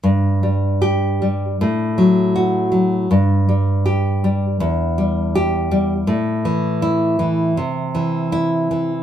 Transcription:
0.03 1.56 G2 soft
0.43 1.21 G3 soft
0.82 1.44 G4 medium
1.22 1.60 G3 soft
1.61 3.06 A2 medium
1.98 2.70 F#3 soft
2.36 2.95 F#4 medium
2.72 3.09 F#3 soft
3.11 4.56 G2 medium
3.49 4.23 G3 soft
3.86 4.45 G4 medium
4.24 4.60 G3 soft
4.60 6.03 E2 medium
4.98 5.70 G3 soft
5.35 5.93 G4 medium
5.71 6.08 G3 medium
6.07 7.52 A2 medium
6.45 7.18 E3 soft
6.82 7.42 E4 medium
7.19 7.56 E3 soft
7.57 9.03 C3 medium
7.95 8.70 E3 soft
8.32 8.92 E4 medium
8.71 9.03 E3 soft

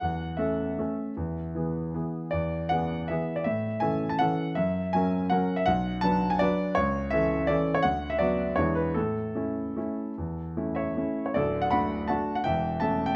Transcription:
0.00 0.38 E2 soft
0.00 0.38 F#5 medium
0.37 0.75 A3 soft
0.37 0.75 C#4 soft
0.37 0.75 A4 soft
0.37 1.93 E5 soft
0.79 1.14 A3 soft
0.79 1.14 C#4 soft
0.79 1.14 A4 soft
1.17 1.54 E2 soft
1.55 1.90 E3 soft
1.55 1.91 B3 soft
1.55 1.91 G#4 soft
1.94 2.29 E3 soft
1.94 2.29 B3 soft
1.94 2.29 G#4 soft
2.31 2.70 E2 soft
2.31 2.70 D5 medium
2.69 3.06 E3 soft
2.69 3.06 B3 soft
2.69 3.06 G#4 soft
2.69 3.09 F#5 medium
3.08 3.43 E3 soft
3.08 3.43 B3 soft
3.08 3.43 G#4 soft
3.08 3.36 E5 medium
3.36 3.45 D5 medium
3.44 3.81 A2 soft
3.44 3.81 E5 medium
3.80 4.16 E3 soft
3.80 4.16 C#4 soft
3.80 4.16 A4 soft
3.80 4.09 G#5 medium
4.09 4.20 A5 medium
4.19 4.54 E3 soft
4.19 4.54 C#4 soft
4.19 4.54 A4 soft
4.19 4.57 F#5 medium
4.55 4.93 F#2 soft
4.55 4.93 E5 medium
4.93 5.28 F#3 soft
4.93 5.28 C#4 soft
4.93 5.29 A#4 soft
4.93 5.31 G#5 medium
5.30 5.64 F#3 soft
5.30 5.64 C#4 soft
5.30 5.65 A#4 soft
5.30 5.58 F#5 medium
5.56 5.67 E5 medium
5.66 6.02 B1 medium
5.66 6.02 F#5 medium
6.01 6.37 F#3 soft
6.01 6.37 D4 soft
6.01 6.38 B4 soft
6.01 6.31 A5 medium
6.30 6.40 G#5 medium
6.39 6.74 F#3 soft
6.39 6.74 D4 soft
6.39 6.74 B4 soft
6.39 6.77 D5 medium
6.75 7.12 C#2 medium
6.75 7.12 C#5 medium
7.10 7.45 E3 soft
7.10 7.45 C#4 soft
7.10 7.46 A4 soft
7.10 7.48 E5 medium
7.47 7.80 E3 soft
7.47 7.81 C#4 soft
7.47 7.81 A4 soft
7.47 7.75 D5 medium
7.74 7.84 C#5 medium
7.83 8.19 D2 soft
7.83 8.10 F#5 medium
8.10 8.19 E5 medium
8.19 8.53 F#3 soft
8.19 8.54 B3 soft
8.19 8.54 F#4 soft
8.19 8.56 D5 medium
8.56 8.95 E2 soft
8.56 8.92 G#3 soft
8.56 8.93 D4 soft
8.56 8.93 E4 soft
8.56 8.76 C#5 medium
8.75 8.95 B4 medium
8.94 9.34 A2 soft
8.94 10.96 A4 medium
9.35 9.72 A3 soft
9.35 9.73 C#4 soft
9.35 9.73 E4 soft
9.76 10.13 A3 soft
9.76 10.13 C#4 soft
9.76 10.14 E4 soft
10.18 10.55 E2 soft
10.57 10.93 A3 soft
10.57 10.93 C#4 soft
10.57 10.93 E4 soft
10.75 11.24 C#5 soft
10.75 11.27 E5 medium
10.97 11.33 A3 soft
10.97 11.33 C#4 soft
10.97 11.33 E4 soft
11.26 11.36 C#5 soft
11.34 11.72 D1 soft
11.34 11.72 D2 soft
11.34 11.62 A4 medium
11.34 11.63 D5 medium
11.62 11.70 F#5 medium
11.71 12.06 A3 soft
11.71 12.06 D4 soft
11.71 12.07 F#4 soft
11.71 12.07 F#5 medium
11.71 12.09 B5 medium
12.08 12.42 A3 soft
12.08 12.42 D4 soft
12.08 12.42 F#4 soft
12.08 12.34 F#5 soft
12.08 12.36 A5 medium
12.35 12.45 F#5 medium
12.44 12.80 E1 soft
12.44 12.80 E2 soft
12.44 12.78 E5 medium
12.44 12.80 G5 medium
12.80 13.13 A3 soft
12.80 13.14 C#4 soft
12.80 13.14 A4 soft
12.80 13.06 E5 medium
12.80 13.07 A5 medium
13.06 13.15 G5 medium

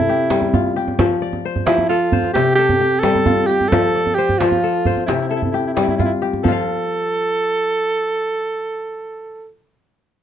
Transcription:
0.00 1.04 C3 medium
0.00 0.76 E4 medium
0.00 1.18 A4 medium
0.00 0.59 C5 medium
0.09 0.76 G4 medium
0.30 1.04 G3 medium
0.30 djembe slap medium
0.42 djembe tone soft
0.54 2.05 F4 medium
0.54 djembe bass medium
0.76 2.18 G4 medium
0.88 djembe tone medium
0.99 1.66 F3 medium
0.99 djembe slap medium
0.99 djembe bass medium
1.22 2.33 D5 medium
1.33 djembe tone medium
1.45 2.12 C5 medium
1.45 djembe slap soft
1.56 djembe slap soft
1.56 djembe bass medium
1.66 2.41 F3 medium
1.66 1.88 E4 medium
1.66 djembe slap medium
1.78 djembe slap soft
1.78 djembe tone medium
1.89 2.32 F4 medium
1.89 2.58 A4 medium
2.12 3.32 C5 medium
2.12 djembe bass medium
2.24 djembe tone soft
2.34 3.77 C3 medium
2.34 2.54 G4 medium
2.34 djembe slap medium
2.55 3.01 G4 loud
2.55 3.90 A4 medium
2.69 djembe tone medium
2.69 djembe bass medium
2.81 3.49 G4 medium
2.99 3.48 A4 loud
2.99 djembe slap medium
3.04 3.77 G3 medium
3.15 djembe tone medium
3.26 4.77 F4 medium
3.26 djembe bass medium
3.46 3.70 G4 medium
3.46 4.91 G4 medium
3.61 djembe tone soft
3.69 4.40 F3 medium
3.69 4.16 A4 loud
3.69 djembe slap medium
3.69 djembe bass medium
3.96 5.06 D5 medium
4.06 djembe tone soft
4.15 4.40 G4 medium
4.15 4.86 C5 medium
4.29 djembe slap soft
4.29 djembe bass medium
4.38 5.13 F3 medium
4.38 5.06 F4 medium
4.38 djembe slap medium
4.52 djembe tone soft
4.64 5.30 A4 medium
4.85 6.05 C5 medium
4.85 djembe slap soft
4.85 djembe bass medium
4.97 djembe tone soft
5.06 6.50 C3 medium
5.06 5.13 E4 medium
5.06 djembe slap medium
5.14 5.20 E4 soft
5.20 5.28 E4 medium
5.20 djembe slap soft
5.29 5.35 E4 soft
5.29 6.62 A4 medium
5.36 5.43 E4 medium
5.42 5.51 E4 soft
5.42 djembe bass soft
5.51 5.57 E4 soft
5.51 6.22 G4 medium
5.58 5.66 E4 soft
5.65 5.73 E4 medium
5.65 djembe slap soft
5.74 6.50 G3 medium
5.74 5.81 E4 soft
5.74 djembe slap medium
5.81 5.88 E4 medium
5.88 5.96 E4 soft
5.88 djembe tone soft
5.97 6.04 E4 medium
5.97 6.48 F4 medium
5.97 djembe slap soft
5.97 djembe bass medium
6.05 6.12 E4 soft
6.11 djembe slap soft
6.22 7.63 G4 medium
6.33 djembe slap soft
6.33 djembe tone soft
6.43 9.51 F3 medium
6.43 9.47 A4 medium
6.43 djembe bass medium
6.48 9.55 F4 medium
6.48 9.59 F5 medium

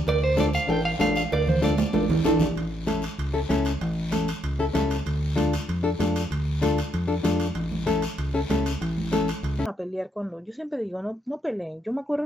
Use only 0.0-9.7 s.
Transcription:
0.07 0.57 D2 loud
0.07 0.23 D5 medium
0.07 cowbell loud
0.07 high conga soft
0.07 long guiro medium
0.24 0.38 C5 medium
0.37 0.48 D4 medium
0.37 0.48 F4 medium
0.37 0.49 A4 medium
0.37 0.45 D5 medium
0.37 cowbell medium
0.37 high conga medium
0.37 short guiro medium
0.53 0.70 F5 medium
0.53 short guiro medium
0.67 0.94 A1 loud
0.67 0.79 D4 medium
0.67 0.79 F4 medium
0.67 0.80 A4 medium
0.67 0.85 G5 loud
0.67 cowbell medium
0.67 high conga soft
0.67 long guiro medium
0.85 0.90 F5 loud
0.99 1.25 A1 medium
0.99 1.22 D4 medium
0.99 1.22 F4 medium
0.99 1.22 A4 medium
0.99 1.15 F5 medium
0.99 cowbell medium
0.99 high conga medium
0.99 low timbale medium
0.99 short guiro medium
1.15 1.22 F5 medium
1.15 short guiro medium
1.31 1.82 D2 loud
1.31 1.49 D5 medium
1.31 cowbell loud
1.31 high conga soft
1.31 long guiro medium
1.47 1.63 C5 medium
1.47 low conga medium
1.62 1.73 D4 medium
1.62 1.73 F4 medium
1.62 1.73 A4 medium
1.62 2.37 D5 medium
1.62 cowbell medium
1.62 high conga medium
1.62 short guiro medium
1.78 high conga loud
1.78 short guiro medium
1.93 2.19 A1 loud
1.93 2.05 D4 medium
1.93 2.05 F4 medium
1.93 2.05 A4 medium
1.93 cowbell medium
1.93 high conga medium
1.93 long guiro medium
2.09 low conga loud
2.09 high timbale medium
2.24 2.50 A1 medium
2.24 2.47 D4 medium
2.24 2.47 F4 medium
2.24 2.47 A4 loud
2.24 cowbell medium
2.24 low conga medium
2.24 high timbale medium
2.24 short guiro medium
2.39 low conga medium
2.39 low timbale medium
2.39 short guiro medium
2.56 3.06 A1 loud
2.56 high timbale medium
2.56 long guiro medium
2.87 3.03 C#4 medium
2.87 3.04 E4 medium
2.87 3.04 A4 medium
2.87 high conga medium
2.87 high timbale medium
2.87 short guiro medium
3.02 high timbale medium
3.02 short guiro medium
3.18 3.43 C#2 medium
3.18 high timbale medium
3.18 long guiro medium
3.33 3.39 C#4 medium
3.33 3.39 E4 medium
3.33 3.40 A4 medium
3.49 3.75 C#2 medium
3.49 3.71 C#4 medium
3.49 3.72 E4 medium
3.49 3.72 A4 medium
3.49 high conga medium
3.49 high timbale medium
3.49 short guiro medium
3.65 high timbale medium
3.65 short guiro medium
3.81 4.31 A1 loud
3.81 high timbale medium
3.81 long guiro medium
4.11 4.28 C#4 medium
4.11 4.29 E4 medium
4.11 4.29 A4 medium
4.11 high conga medium
4.11 high timbale medium
4.11 short guiro medium
4.28 high timbale medium
4.28 short guiro medium
4.43 4.68 C#2 medium
4.43 high timbale medium
4.43 long guiro medium
4.59 4.65 C#4 medium
4.59 4.65 E4 medium
4.59 4.65 A4 medium
4.74 5.00 C#2 medium
4.74 4.96 C#4 medium
4.74 4.97 E4 medium
4.74 4.97 A4 medium
4.74 high conga medium
4.74 high timbale medium
4.74 low timbale medium
4.74 short guiro medium
4.90 high timbale medium
4.90 short guiro medium
5.06 5.56 D2 loud
5.06 high timbale medium
5.06 long guiro medium
5.36 5.53 D4 medium
5.36 5.53 F4 medium
5.36 5.53 A4 medium
5.36 high conga medium
5.36 high timbale medium
5.36 short guiro medium
5.53 high timbale medium
5.53 short guiro medium
5.69 5.94 F2 medium
5.69 high timbale medium
5.69 long guiro medium
5.83 5.89 D4 medium
5.83 5.89 F4 medium
5.83 5.89 A4 medium
5.99 6.24 F2 medium
5.99 6.21 D4 medium
5.99 6.22 F4 medium
5.99 6.22 A4 medium
5.99 high conga medium
5.99 high timbale medium
5.99 low timbale medium
5.99 short guiro medium
6.16 high timbale medium
6.16 short guiro medium
6.31 6.81 D2 loud
6.31 high timbale medium
6.31 long guiro medium
6.62 6.78 D4 medium
6.62 6.79 F4 medium
6.62 6.79 A4 medium
6.62 high conga medium
6.62 high timbale medium
6.62 short guiro medium
6.78 high timbale medium
6.78 short guiro medium
6.94 7.19 F2 medium
6.94 high timbale medium
6.94 long guiro medium
7.07 7.14 D4 medium
7.07 7.14 F4 medium
7.07 7.14 A4 medium
7.23 7.49 F2 medium
7.23 7.46 D4 medium
7.23 7.46 F4 medium
7.23 7.46 A4 medium
7.23 high conga medium
7.23 high timbale medium
7.23 low timbale medium
7.23 short guiro medium
7.40 high timbale medium
7.40 short guiro medium
7.55 8.06 A1 loud
7.55 high timbale medium
7.55 long guiro medium
7.72 high conga medium
7.86 8.03 C#4 medium
7.86 8.03 E4 medium
7.86 8.03 A4 medium
7.86 high conga medium
7.86 high timbale medium
7.86 short guiro medium
8.02 high timbale medium
8.02 short guiro medium
8.18 8.43 C#2 medium
8.18 high timbale medium
8.18 long guiro medium
8.34 8.40 C#4 medium
8.34 8.40 E4 medium
8.34 8.40 A4 medium
8.49 8.75 C#2 medium
8.49 8.72 C#4 medium
8.49 8.72 E4 medium
8.49 8.72 A4 medium
8.49 high conga medium
8.49 high timbale medium
8.49 low timbale medium
8.49 short guiro medium
8.66 high timbale medium
8.66 short guiro medium
8.81 9.31 A1 loud
8.81 high timbale medium
8.81 long guiro medium
8.97 high conga medium
9.12 9.28 C#4 medium
9.12 9.29 E4 medium
9.12 9.29 A4 medium
9.12 high conga medium
9.12 high timbale medium
9.12 short guiro medium
9.28 high timbale medium
9.28 short guiro medium
9.43 9.66 C#2 medium
9.43 high timbale medium
9.43 long guiro medium
9.59 9.64 C#4 medium
9.59 9.65 E4 medium
9.59 9.65 A4 medium

